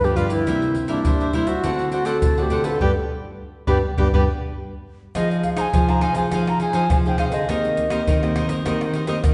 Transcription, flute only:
0.04 G4
0.16 F4
0.30 E4
0.89 D4
1.34 E4
1.47 F#4
1.92 F#4
2.06 A4
2.38 A4
2.43 G4
2.64 A4
2.81 G4
3.68 G4
3.99 G4
4.14 G4
5.16 D#5
5.31 D#5
5.44 F5
5.57 G#5 A#5
5.90 A#5
6.03 G#5
6.17 G#5
6.49 A#5
6.62 G#5
6.92 G#5
7.08 G5
7.19 F5
7.33 D#5

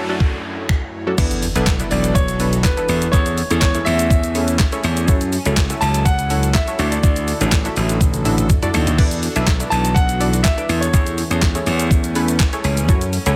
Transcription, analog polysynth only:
0.09 F#3 C#4 D4 F#4 A4
1.07 F#3 C#4 D4 F#4 A4
1.18 B3 D4 E4 A4 B4
1.55 B3 D4 E4 A4 B4
1.80 B3 D4 E4 A4 B4
2.40 B3 D4 E4 A4 B4
2.77 B3 D4 E4 A4 B4
3.13 C#4 E4 G#4 A4 C#5
3.50 C#4 E4 G#4 A4 C#5
3.75 C#4 E4 G#4 A4 C#5
4.35 C#4 E4 G#4 A4 C#5
4.72 C#4 E4 G#4 A4 C#5
5.08 C#4 E4 F#4 A4 C#5
5.45 C#4 E4 F#4 A4 C#5
5.70 C#4 E4 F#4 A4 E5
6.30 C#4 E4 F#4 A4 C#5
6.67 C#4 E4 F#4 A4 C#5
6.79 D4 E4 F#4 A4 D5
7.41 D4 E4 F#4 A4 C#5
7.65 D4 E4 F#4 A4 E5
8.25 D4 E4 F#4 A4 E5
8.63 D4 E4 F#4 A4 D5
8.98 D4 E4 A4 B4 D5
9.36 D4 E4 A4 B4 E5
9.60 D4 E4 A4 B4 D5
10.20 D4 E4 A4 B4 D5
10.57 D4 E4 A4 B4 D5
10.93 C#4 E4 G#4 A4 C#5
11.30 C#4 E4 G#4 A4 C#5
11.55 C#4 E4 G#4 A4 C#5
12.15 C#4 E4 G#4 A4 B4
12.53 C#4 E4 G#4 A4 C#5
12.89 C#4 E4 F#4 A4 C#5
13.26 C#4 E4 F#4 A4 C#5

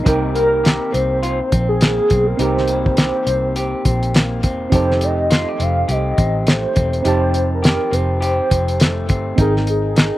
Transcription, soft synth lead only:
0.06 A#4
0.35 A#4
0.93 C5
1.69 G#4
2.27 A#4
2.38 C5
2.86 C5
4.74 C5
5.04 D#5
5.62 F5
5.91 D#5
6.49 C5
7.08 C5
7.54 A#4
7.94 C5
8.23 C5
9.40 G#4
9.69 G#4

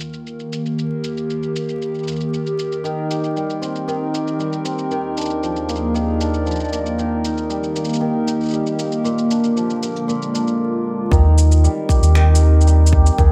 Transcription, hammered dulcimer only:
Already playing: A#3
2.84 D#3
3.10 G4
3.36 G3
3.62 C4
3.88 D#3
4.14 G4
4.39 G3
4.65 C4
4.91 D#3
5.17 D4
5.43 F3
5.69 A#3
5.94 D#3
6.20 D4
6.45 F3
6.72 A#3
6.98 D#3
7.24 D#4
7.49 G3
7.75 A#3
8.01 D#3
8.27 D#4
8.53 G3
8.79 A#3
9.04 A#2
9.30 D4
9.56 F3
9.82 A#3
10.08 A#2
10.34 D4
11.11 D#3 A#4
11.64 G3
11.90 G4
12.16 D#3
12.41 A#4
12.67 G3
12.93 G4
13.18 D#3 G#4

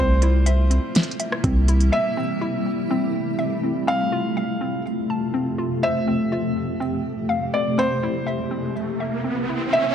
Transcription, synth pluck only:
Already playing: C4
0.23 E4
0.46 E5
0.70 C4
1.20 E5
1.44 C4
1.69 E4
1.92 E5
2.17 C4
2.41 E4
2.91 C4
3.39 E5
3.63 C4
3.87 C4
4.12 F4
4.37 F5
4.61 C4
5.10 A5
5.34 C4
5.58 F4
5.84 C5
6.08 C4
6.32 F4
6.80 C4
7.29 F5
7.54 C4
7.78 C4
8.03 E4
8.27 E5
8.51 C4
9.00 E5
9.24 C4
9.49 E4
9.73 E5

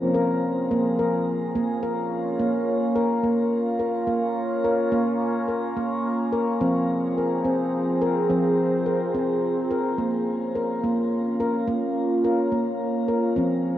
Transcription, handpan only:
Already playing: F3 C4
0.14 A#4
0.71 A#3
0.99 A#4
1.55 A#3
1.83 A#4
2.39 A#3
2.96 A#4
3.24 A#3
3.79 A#4
4.07 A#3
4.64 A#4
4.92 A#3
5.48 A#4
5.77 A#3
6.33 A#4
6.61 F3 C4
7.18 A#4
7.45 C4
8.02 A#4
8.30 F3 C4
8.86 A#4
9.15 C4
9.71 A#4
9.98 A#3
10.55 A#4
10.84 A#3
11.40 A#4
11.67 A#3
12.24 A#4
12.52 A#3
13.08 A#4
13.36 F3 C4

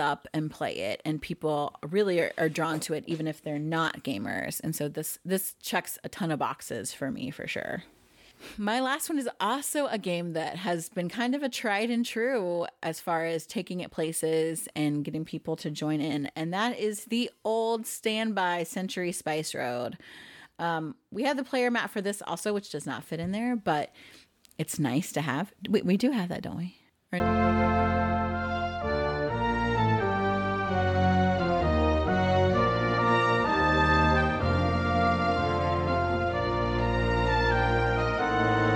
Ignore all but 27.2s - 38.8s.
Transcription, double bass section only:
Already playing: F1
28.82 D2
29.30 A#1
29.77 A1
30.00 G1
30.70 F#1
31.38 F1
31.60 D#2
32.08 F#1
32.54 A#1
33.46 D#2
34.42 F1
36.34 A#1
38.21 A1

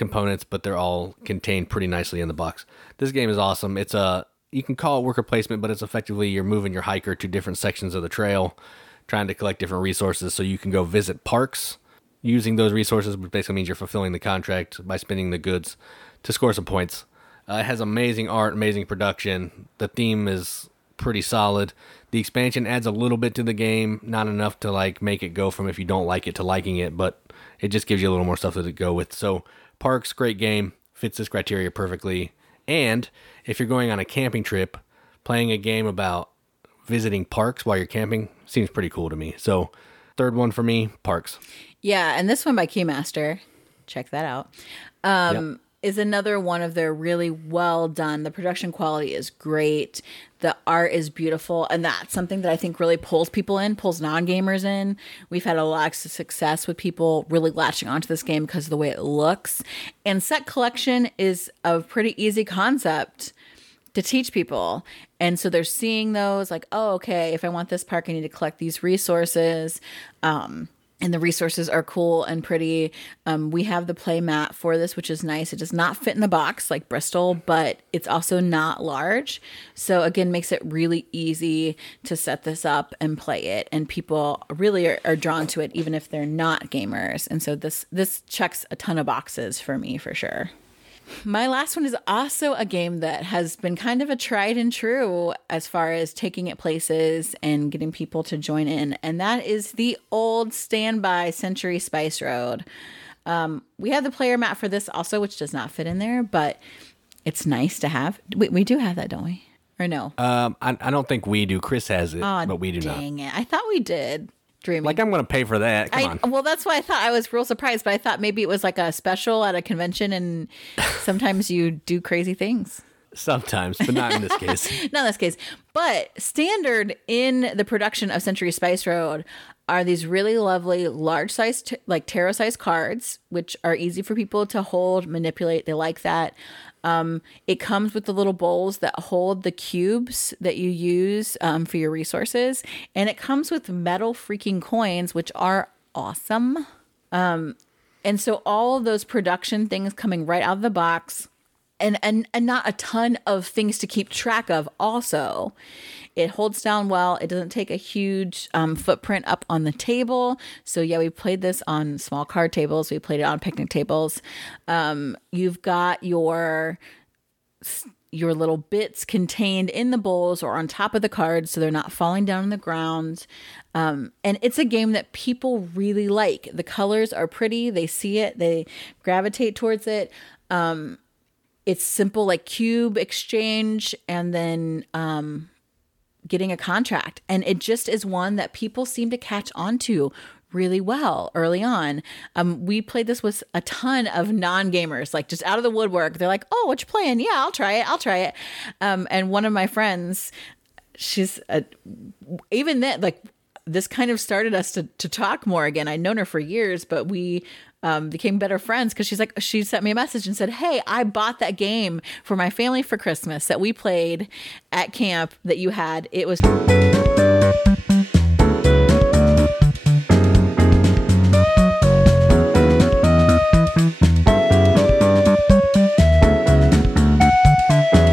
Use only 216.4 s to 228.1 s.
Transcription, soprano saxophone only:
216.69 B4
216.95 C#5
217.19 D5
218.65 B4
218.90 C#5
219.12 D5
221.33 D#5
221.84 C#5
222.55 B4
222.81 C#5
223.03 D#5
224.28 E5
224.77 D5
225.50 C#5
225.75 D5
225.98 E5
227.20 F#5
227.70 E5

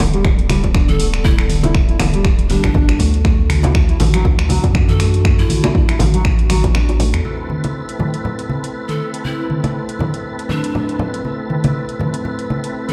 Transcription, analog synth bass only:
0.00 D1
2.00 D1
2.64 G1
3.00 D2
4.00 A1
4.25 D2
4.64 F#2
6.00 A1
7.14 E2

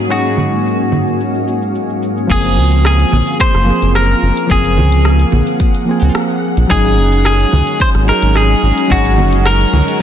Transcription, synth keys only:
Already playing: F#3 C#4 D#4 G#4
0.07 F#3 C#4 D#4
0.13 G#4
2.27 F3 A#3
2.31 C4 G#4
3.64 F3 A#3 C4
3.70 G#4
4.47 F3 A#3 C4
4.53 G#4
5.85 F3 A#3 C4
5.91 G#4
6.67 F#3 C#4 D#4
6.73 G#4
8.04 F#3 C#4 D#4
8.10 G#4
8.87 F#3 C#4 D#4
8.93 G#4

